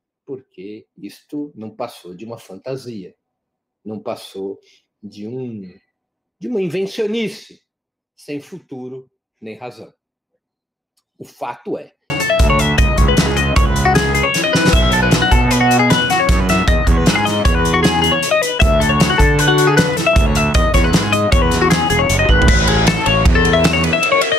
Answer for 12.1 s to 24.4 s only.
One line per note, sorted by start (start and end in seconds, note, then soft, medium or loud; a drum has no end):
12.10 12.21 C#5 medium
12.20 12.30 A4 medium
12.20 closed hi-hat medium
12.30 12.49 E5 medium
12.39 12.71 D2 medium
12.39 kick medium
12.39 closed hi-hat medium
12.50 12.60 C#5 medium
12.59 12.78 E5 medium
12.59 closed hi-hat medium
12.78 12.87 C#2 medium
12.78 12.98 D#5 medium
12.78 kick medium
12.78 closed hi-hat medium
12.97 13.14 C#2 medium
12.97 13.08 C#5 medium
12.97 kick medium
12.97 closed hi-hat medium
13.08 13.26 B4 medium
13.17 13.50 C#2 medium
13.17 snare medium
13.17 closed hi-hat medium
13.26 13.37 G#4 medium
13.37 13.56 D#5 medium
13.37 closed hi-hat soft
13.56 14.20 C#2 medium
13.56 13.65 C#5 medium
13.56 kick loud
13.56 closed hi-hat medium
13.65 13.85 B4 medium
13.76 closed hi-hat medium
13.85 13.95 F#4 medium
13.95 14.13 G#4 medium
13.95 snare loud
13.95 closed hi-hat medium
14.15 14.25 G#4 medium
14.15 closed hi-hat medium
14.23 14.43 C#5 medium
14.34 snare soft
14.34 closed hi-hat medium
14.44 14.54 D#5 medium
14.53 14.73 B4 medium
14.53 snare medium
14.67 snare medium
14.73 15.20 B1 medium
14.73 14.93 E5 medium
14.73 kick loud
14.73 closed hi-hat medium
14.73 crash medium
14.92 15.02 A4 medium
14.92 closed hi-hat medium
15.03 15.22 B4 medium
15.11 snare medium
15.11 closed hi-hat medium
15.22 15.32 F#4 medium
15.31 15.95 B2 medium
15.31 15.51 A4 medium
15.31 kick medium
15.31 closed hi-hat medium
15.51 15.60 B4 medium
15.51 closed hi-hat medium
15.60 15.79 F#4 medium
15.71 closed hi-hat medium
15.79 15.89 G#4 medium
15.90 16.09 B4 medium
15.90 snare loud
15.90 closed hi-hat medium
16.10 16.19 F#4 medium
16.10 snare soft
16.10 closed hi-hat medium
16.20 16.40 C#5 medium
16.29 16.60 F#2 medium
16.29 kick medium
16.29 snare soft
16.29 closed hi-hat medium
16.40 16.49 B4 medium
16.49 16.68 E5 medium
16.49 snare soft
16.49 closed hi-hat medium
16.68 16.75 E2 medium
16.68 16.87 D#5 medium
16.68 kick loud
16.68 closed hi-hat medium
16.87 17.03 E2 medium
16.87 16.97 C#5 medium
16.87 kick medium
16.87 closed hi-hat medium
16.97 17.16 B4 medium
17.06 17.38 G#2 medium
17.06 snare loud
17.06 closed hi-hat medium
17.15 17.25 G#4 medium
17.25 17.45 D#5 medium
17.25 snare soft
17.25 closed hi-hat medium
17.45 18.08 E2 medium
17.45 17.55 C#5 medium
17.45 kick loud
17.45 closed hi-hat medium
17.55 17.74 B4 medium
17.65 closed hi-hat medium
17.74 17.82 F#4 medium
17.83 18.01 G#4 medium
17.83 snare loud
17.83 closed hi-hat medium
18.02 18.12 G#4 medium
18.02 closed hi-hat medium
18.11 18.31 C#5 medium
18.23 closed hi-hat medium
18.31 18.42 D#5 medium
18.42 18.60 B4 medium
18.42 closed hi-hat medium
18.60 19.09 D2 medium
18.60 18.80 E5 medium
18.60 kick loud
18.60 closed hi-hat medium
18.80 18.90 A4 medium
18.80 closed hi-hat medium
18.89 19.09 C#5 medium
19.00 snare loud
19.00 closed hi-hat medium
19.10 19.20 F#4 medium
19.18 19.82 D3 medium
19.18 19.39 A4 medium
19.18 kick medium
19.18 closed hi-hat medium
19.39 19.49 B4 medium
19.39 closed hi-hat medium
19.48 19.68 F#4 medium
19.58 closed hi-hat medium
19.67 19.77 G#4 medium
19.77 19.97 B4 medium
19.77 snare loud
19.77 closed hi-hat medium
19.97 20.07 A4 medium
19.97 snare soft
19.97 closed hi-hat medium
20.07 20.26 E5 medium
20.16 20.47 D2 medium
20.16 kick loud
20.16 closed hi-hat medium
20.26 20.36 C#5 medium
20.35 20.55 E5 medium
20.35 closed hi-hat medium
20.54 20.63 E2 medium
20.54 20.74 D#5 medium
20.54 kick loud
20.54 closed hi-hat medium
20.74 20.90 E2 medium
20.74 20.84 C#5 medium
20.74 kick medium
20.74 snare soft
20.74 closed hi-hat medium
20.84 21.03 B4 medium
20.93 21.24 G#2 medium
20.93 snare loud
20.93 closed hi-hat medium
21.03 21.13 G#4 medium
21.13 21.32 D#5 medium
21.13 closed hi-hat medium
21.32 21.79 E2 medium
21.32 21.42 C#5 medium
21.32 kick loud
21.32 closed hi-hat medium
21.42 21.61 B4 medium
21.51 snare soft
21.51 closed hi-hat medium
21.62 21.70 F#4 medium
21.70 21.89 G#4 medium
21.70 snare loud
21.70 closed hi-hat medium
21.90 22.08 E1 medium
21.90 22.00 G#4 medium
21.90 closed hi-hat medium
21.99 22.19 C#5 medium
22.09 22.27 F#1 medium
22.09 closed hi-hat medium
22.19 22.29 D#5 medium
22.28 22.46 G#1 medium
22.28 22.48 B4 medium
22.28 kick medium
22.42 floor tom medium
22.48 22.95 A1 medium
22.48 22.68 B4 medium
22.48 kick loud
22.48 crash loud
22.67 22.87 G#4 medium
22.67 ride medium
22.87 23.07 A4 medium
22.87 snare loud
22.87 ride loud
23.06 23.22 A1 medium
23.06 23.26 C#5 medium
23.06 ride medium
23.25 23.88 E2 loud
23.25 kick loud
23.25 ride medium
23.35 23.55 A4 medium
23.45 ride medium
23.53 23.73 E5 medium
23.64 snare loud
23.64 ride loud
23.73 23.84 C#5 medium
23.84 23.93 B4 medium
23.84 ride medium
23.93 24.11 E5 medium
24.03 ride loud
24.12 24.22 C#5 medium
24.21 24.31 E5 medium
24.21 ride medium
24.32 24.38 D#5 medium